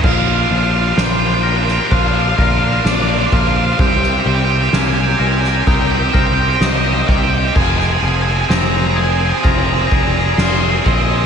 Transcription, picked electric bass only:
X:1
M:4/4
L:1/8
Q:1/4=64
K:Bbmix
V:1 name="Picked electric bass" clef=bass
B,,, B,,, B,,,2 B,,, B,,, B,,, B,,, | C,, C,, C,, C,, C,, C,, C,, C,, | F,,, F,,, F,,,2 F,,, F,,, F,,, B,,, |]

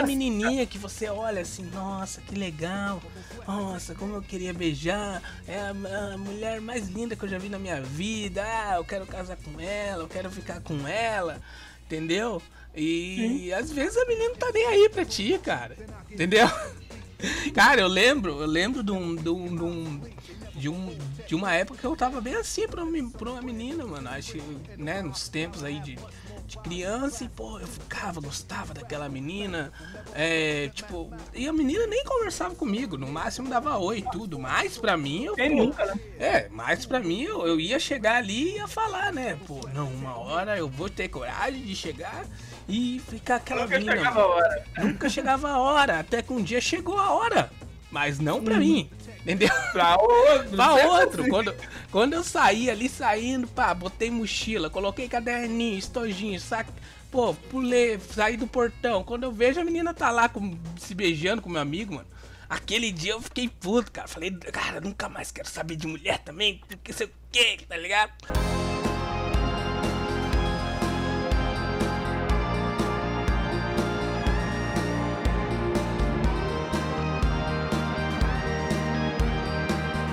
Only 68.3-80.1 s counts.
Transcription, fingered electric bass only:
X:1
M:4/4
L:1/8
Q:1/4=122
K:Fm
V:1 name="Fingered electric bass" clef=bass
F,,,2 F,,, F,,, F,,, F,,, F,,, F,,, | F,,, F,,, F,,,2 F,,, F,,, F,,, F,,, | B,,,2 B,,, B,,, B,,, B,,, B,,, B,,, | B,,, B,,, B,,,2 B,,, B,,, B,,, =D,, |
E,,2 E,, E,, E,, E,, E,, E,, | E,, E,, E,,2 E,, E,, E,, E,, |]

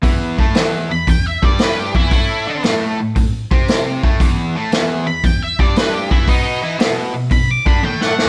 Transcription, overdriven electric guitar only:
X:1
M:4/4
L:1/8
Q:"Swing" 1/4=116
K:A
V:1 name="Overdriven electric guitar" clef=bass
[E,,E,] [A,,A,] [E,,E,] E,, E,, [=G,,=G,]2 [E,,E,] | [A,,A,] [D,D] [A,,A,] A,, A,, [=C,=C]2 [A,,A,] | [E,,E,] [A,,A,] [E,,E,] E,, E,, [=G,,=G,]2 [E,,E,] | [B,,B,] [E,E] [B,,B,] B,, B,, [D,D] [A,,A,]2 |]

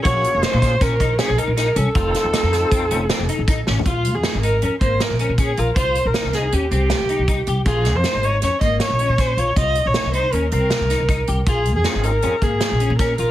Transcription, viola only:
X:1
M:5/4
L:1/16
Q:1/4=158
K:Fphr
V:1 name="Viola"
d4 c4 B4 A2 B2 B2 =A2- | =A16 z4 | [K:Bbdor] F3 A3 B2 B2 c2 B2 B2 A2 B2 | c3 B3 A2 G2 G8 z2 |
A3 c3 d2 d2 e2 d4 c2 d2 | e3 d3 c2 B2 B8 z2 | A3 A3 B4 A6 B2 B2 |]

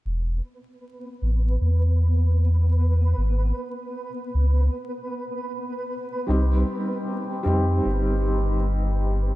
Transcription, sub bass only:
X:1
M:4/4
L:1/8
Q:"Swing 16ths" 1/4=77
K:C
V:1 name="Sub bass" clef=bass
E,,, z2 A,,, E,,4 | ^G,,, z2 ^C,, z4 | C,, z2 F,, G,,,4 |]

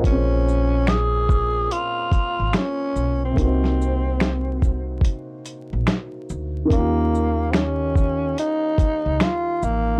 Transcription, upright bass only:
X:1
M:4/4
L:1/16
Q:"Swing 16ths" 1/4=72
K:Bbm
V:1 name="Upright bass" clef=bass
B,,,8 z3 A,,, z2 _C,,2 | C,,8 z3 B,,, z2 =D,,2 | E,,8 z3 D,, z2 =A,,,2 |]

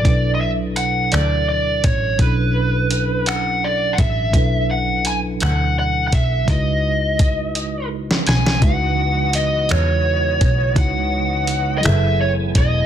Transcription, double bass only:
X:1
M:6/8
L:1/8
Q:3/8=56
K:C#phr
V:1 name="Double bass" clef=bass
B,,,3 D,,2 A,,, | B,,,4- B,,, A,,, | B,,,3 D,,2 B,,, | C,,4- C,, B,,, |
C,,3 E,,2 B,,, | C,,3 F,,,2 E,,, |]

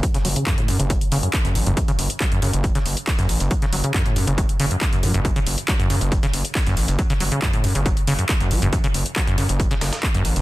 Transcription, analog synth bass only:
X:1
M:4/4
L:1/16
Q:1/4=138
K:F#m
V:1 name="Analog synth bass" clef=bass
z2 F,,, z3 F,, F,,,2 z F,,, z2 F,,, A,,, F,,, | z2 F,,, z3 F,, F,,,2 z F,,, z2 F,,, A,,, F,,, | z2 F,,, z3 F,, F,,,2 z F,,, z3 F,, F,,,- | F,,, z F,,, z3 F,, F,,,2 z F,,, z2 F,,, A,,, F,,, |
z2 F,,, z3 F,, F,,,2 z F,,, z2 F,,, A,,, F,,, | z2 F,,, z3 F,, F,,,2 z F,,, z2 F,,, A,,, F,,, |]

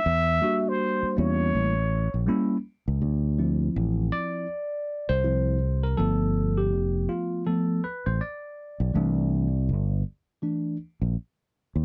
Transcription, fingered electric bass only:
X:1
M:4/4
L:1/16
Q:"Swing 16ths" 1/4=81
K:Dm
V:1 name="Fingered electric bass" clef=bass
E,,2 z4 E,,2 A,,,3 B,,, z3 ^C,, | D,,4 A,,,2 z4 z C,,4- C,, | G,,,4 F,,,2 z4 z A,,, z3 =B,,, | C,,4 G,,,2 z4 z B,,, z3 _E,, |]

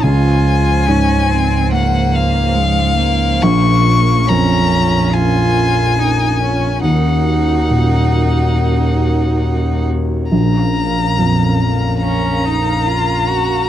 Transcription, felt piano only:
X:1
M:4/4
L:1/8
Q:1/4=70
K:Bbm
V:1 name="Felt piano" clef=bass
D,,2 A,,6 | B,,,2 F,,6 | E,,2 B,,6 | B,,,2 F,,6 |]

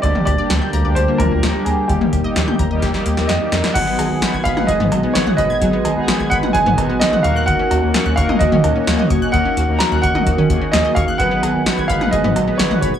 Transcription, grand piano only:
X:1
M:4/4
L:1/8
Q:1/4=129
K:Eb
V:1 name="Grand piano"
d d3 c B2 A | G6 e2 | [K:Abdor] g3 f e2 d e- | e3 g a2 e f |
g3 f e4 | g2 b g3 e f | g3 f e2 d d |]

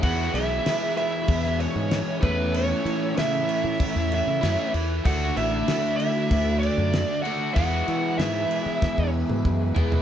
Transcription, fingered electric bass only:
X:1
M:4/4
L:1/16
Q:1/4=96
K:Emix
V:1 name="Fingered electric bass" clef=bass
E,,2 B,,,2 z4 E,,3 G,,2 z E,,2- | E,,2 E,2 C,2 z E, z E,,2 C, F,, z E,,2 | D,,2 A,,,2 z4 D,,3 F,,2 z3 | E,,2 E,2 G,,2 z E, z E,,2 G,, F,,2 E,,2 |]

